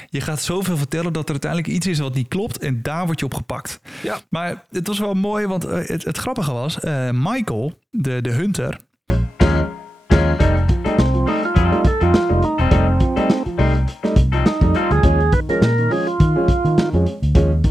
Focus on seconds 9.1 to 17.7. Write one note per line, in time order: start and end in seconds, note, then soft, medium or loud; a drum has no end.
9.10 9.22 A#1 medium
9.10 muted clean electric guitar stroke soft
9.10 closed hi-hat soft
9.40 9.60 D#2 loud
9.40 9.60 F3 loud
9.40 9.60 G#3 loud
9.40 9.60 C#4 loud
9.40 9.60 F4 loud
9.40 9.59 A#4 loud
9.40 kick loud
9.40 snare loud
9.40 crash medium
10.10 10.32 D#2 loud
10.10 10.31 F3 loud
10.10 10.31 G#3 loud
10.10 10.31 G#3 medium
10.10 10.31 C#4 loud
10.10 10.32 C#4 medium
10.10 10.32 F4 loud
10.10 10.32 A#4 loud
10.10 kick loud
10.10 snare loud
10.10 crash medium
10.39 10.66 F1 loud
10.39 10.61 G3 medium
10.39 10.53 G3 medium
10.39 10.53 A3 medium
10.39 10.56 C4 medium
10.39 10.55 D#4 medium
10.39 10.54 D#4 loud
10.39 10.54 A4 medium
10.39 kick loud
10.39 closed hi-hat loud
10.56 muted clean electric guitar stroke soft
10.56 closed hi-hat soft
10.68 10.83 F3 medium
10.68 muted clean electric guitar stroke soft
10.68 kick loud
10.68 closed hi-hat medium
10.85 10.96 G3 medium
10.85 10.96 G3 soft
10.85 10.96 A3 medium
10.85 10.96 C4 medium
10.85 10.97 D#4 medium
10.85 10.96 D#4 medium
10.85 10.97 A4 medium
10.85 muted fingered electric bass stroke soft
10.85 closed hi-hat medium
10.97 11.24 C2 medium
10.97 11.05 A3 soft
10.97 11.29 C4 medium
10.97 11.05 D#4 soft
10.97 muted clean electric guitar stroke soft
10.97 snare loud
11.14 11.25 F3 medium
11.14 closed hi-hat soft
11.26 11.45 G3 medium
11.26 11.40 G3 medium
11.26 11.41 A3 medium
11.26 11.42 C4 medium
11.26 11.42 D#4 medium
11.26 11.41 D#4 medium
11.26 11.43 D#4 medium
11.26 11.42 A4 medium
11.26 open hi-hat medium
11.43 11.87 F4 medium
11.43 muted clean electric guitar stroke soft
11.43 closed hi-hat medium
11.55 11.71 F2 loud
11.55 11.77 G3 medium
11.55 11.78 C4 medium
11.55 11.78 D#4 medium
11.55 11.78 A4 medium
11.55 kick medium
11.55 closed hi-hat medium
11.72 11.83 G3 medium
11.72 11.83 A3 medium
11.72 11.83 D#4 medium
11.72 closed hi-hat soft
11.85 12.03 A4 loud
11.85 muted fingered electric bass stroke soft
11.85 muted clean electric guitar stroke soft
11.85 kick loud
11.85 closed hi-hat medium
12.01 12.13 F2 medium
12.01 12.12 F3 medium
12.01 12.12 G3 medium
12.01 12.12 C4 medium
12.01 12.13 D#4 medium
12.01 12.45 F4 medium
12.01 12.13 A4 medium
12.01 closed hi-hat soft
12.13 12.27 F3 medium
12.13 muted clean electric guitar stroke soft
12.13 muted fingered electric bass stroke soft
12.13 snare loud
12.29 12.42 F1 medium
12.29 12.40 G3 medium
12.29 12.41 A3 medium
12.29 12.41 D#4 medium
12.29 muted clean electric guitar stroke soft
12.42 12.49 A3 soft
12.42 12.49 D#4 soft
12.42 12.60 D#4 medium
12.42 closed hi-hat medium
12.58 12.71 E1 medium
12.58 12.69 G3 medium
12.58 12.70 C4 medium
12.58 13.43 C4 medium
12.58 12.70 D#4 medium
12.58 12.71 A4 loud
12.58 closed hi-hat medium
12.71 12.97 F1 loud
12.71 12.93 G3 medium
12.71 12.85 G3 medium
12.71 12.85 A3 medium
12.71 12.87 C4 medium
12.71 12.87 D#4 loud
12.71 12.85 D#4 loud
12.71 12.86 A4 medium
12.71 kick loud
12.71 closed hi-hat loud
12.87 muted clean electric guitar stroke medium
13.00 13.14 F3 medium
13.00 muted clean electric guitar stroke soft
13.00 kick medium
13.00 closed hi-hat medium
13.16 13.27 G3 medium
13.16 13.28 G3 medium
13.16 13.28 A3 medium
13.16 13.29 C4 medium
13.16 13.29 D#4 medium
13.16 13.28 D#4 medium
13.16 13.29 A4 medium
13.16 muted fingered electric bass stroke soft
13.16 closed hi-hat medium
13.29 13.36 A3 soft
13.29 13.36 D#4 soft
13.29 muted clean electric guitar stroke soft
13.29 snare loud
13.45 13.56 F3 medium
13.45 muted fingered electric bass stroke soft
13.45 closed hi-hat soft
13.58 13.85 C2 loud
13.58 13.76 G3 medium
13.58 13.72 G3 medium
13.58 13.72 A3 medium
13.58 13.74 C4 medium
13.58 13.73 D#4 medium
13.58 13.72 D#4 medium
13.58 13.74 C5 medium
13.58 open hi-hat medium
13.74 muted clean electric guitar stroke medium
13.74 closed hi-hat medium
13.87 muted clean electric guitar stroke soft
13.87 closed hi-hat medium
14.03 14.14 G3 medium
14.03 14.14 A3 medium
14.03 14.14 D#4 medium
14.03 muted clean electric guitar stroke medium
14.03 snare soft
14.03 closed hi-hat soft
14.16 14.42 C2 medium
14.16 kick loud
14.16 closed hi-hat medium
14.32 14.43 F3 medium
14.32 14.44 G3 medium
14.32 14.45 C4 medium
14.32 14.46 D#4 medium
14.32 14.46 A4 medium
14.32 closed hi-hat soft
14.46 14.76 D#4 medium
14.46 muted clean electric guitar stroke soft
14.46 snare loud
14.61 14.73 F2 medium
14.61 14.72 G3 medium
14.61 14.72 A3 medium
14.61 14.72 D#4 medium
14.61 muted clean electric guitar stroke soft
14.61 kick medium
14.61 closed hi-hat soft
14.74 14.96 G3 medium
14.74 14.91 C4 medium
14.74 14.90 D#4 medium
14.74 14.92 F4 medium
14.74 14.90 A4 medium
14.74 closed hi-hat medium
14.91 15.02 D2 medium
14.91 15.01 F3 medium
14.91 15.34 G#4 loud
14.91 muted clean electric guitar stroke medium
14.91 closed hi-hat medium
15.03 15.29 D#2 loud
15.03 15.17 F3 medium
15.03 15.17 G#3 medium
15.03 15.17 C#4 loud
15.03 kick loud
15.03 closed hi-hat medium
15.20 closed hi-hat soft
15.32 15.46 D#3 soft
15.32 15.40 B4 loud
15.32 kick medium
15.32 closed hi-hat medium
15.49 15.59 F3 medium
15.49 15.59 G#3 medium
15.49 15.60 C#4 medium
15.49 15.92 A#4 loud
15.49 muted fingered electric bass stroke soft
15.49 closed hi-hat medium
15.62 15.87 A#2 medium
15.62 15.68 G#3 soft
15.62 15.68 C#4 soft
15.62 snare loud
15.78 15.88 D#3 medium
15.78 closed hi-hat soft
15.90 16.04 F3 medium
15.90 16.04 G#3 medium
15.90 16.04 C#4 medium
15.90 16.07 G#4 loud
15.90 open hi-hat medium
16.07 16.89 F4 medium
16.07 closed hi-hat medium
16.20 16.34 D#3 loud
16.20 kick loud
16.20 closed hi-hat medium
16.36 16.46 F3 medium
16.36 16.46 G#3 medium
16.36 16.46 C#4 medium
16.48 muted fingered electric bass stroke medium
16.48 kick medium
16.48 closed hi-hat medium
16.65 16.75 D#3 medium
16.65 16.76 D#3 loud
16.65 closed hi-hat soft
16.78 16.91 D#3 medium
16.78 muted fingered electric bass stroke soft
16.78 snare medium
16.93 17.05 F2 loud
16.93 17.04 F3 medium
16.93 17.04 G#3 medium
16.93 17.04 C#4 medium
16.93 closed hi-hat soft
17.06 17.13 G#3 soft
17.06 17.13 C#4 soft
17.06 closed hi-hat medium
17.22 17.34 D2 medium
17.22 closed hi-hat medium
17.35 17.61 D#2 loud
17.35 17.48 F3 medium
17.35 17.48 G#3 medium
17.35 17.49 C#4 loud
17.35 kick loud
17.35 closed hi-hat medium
17.64 17.71 D#3 medium
17.64 kick loud
17.64 closed hi-hat medium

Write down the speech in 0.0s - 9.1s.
je gaat zoveel vertellen dat er uiteindelijk iets is wat niet klopt. En daar word je op gepakt. Ja. Maar het was wel mooi, want eh, het, het grappige was... eh, Michael, de, de hunter...